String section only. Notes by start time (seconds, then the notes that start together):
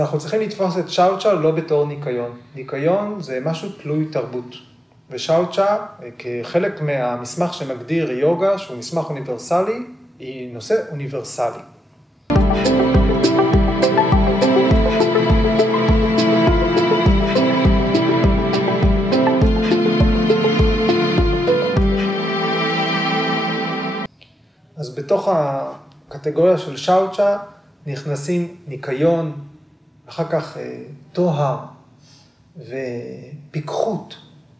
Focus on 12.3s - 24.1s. Already playing: A3
12.35 C3 E3 G3 E4
14.71 F3
17.06 C3 G3 A3
19.42 D3 F3 A3 B3 F4
21.77 E3 G3 A3 C4 G4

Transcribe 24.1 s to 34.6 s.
אז בתוך הקטגוריה של שאוצ'ה נכנסים ניקיון, אחר כך טוהר ופיקחות,